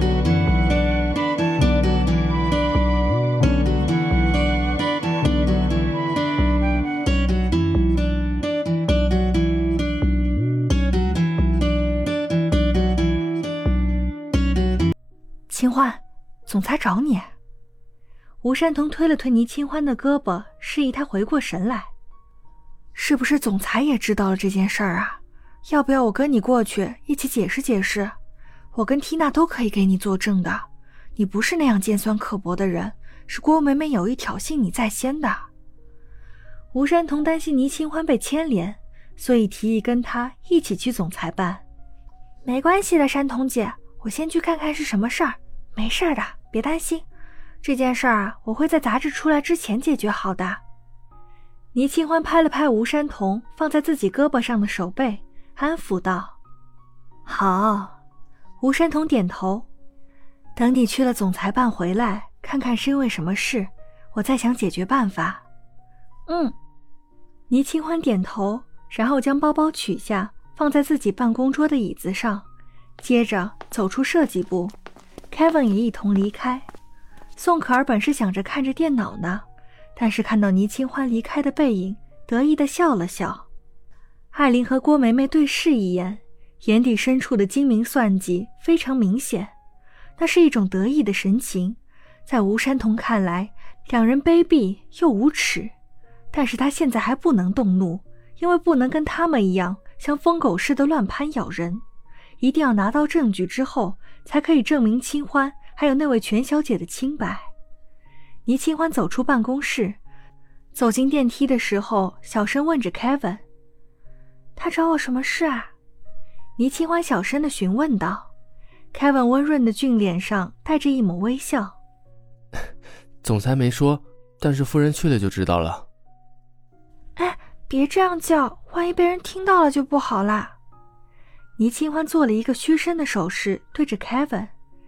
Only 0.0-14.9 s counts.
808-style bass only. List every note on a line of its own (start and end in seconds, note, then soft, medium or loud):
0.00 0.26 B1 loud
0.25 0.46 F#2 loud
0.47 1.13 B1 loud
1.61 2.71 B1 loud
2.75 3.10 B1 loud
3.09 3.41 B2 loud
3.43 3.78 B1 loud
3.77 3.88 C#2 medium
4.11 4.77 B1 loud
5.25 5.90 B1 loud
6.38 6.82 B1 loud
7.07 7.53 B1 loud
7.52 7.74 F#2 loud
7.75 8.40 B1 loud
8.88 9.98 B1 loud
10.02 10.38 B1 loud
10.36 10.68 B2 loud
10.70 11.06 B1 loud
11.04 11.15 C#2 loud
11.38 12.04 B1 loud
12.52 13.17 B1 loud
13.66 14.09 B1 loud
14.34 14.81 B1 loud
14.79 14.92 F#2 loud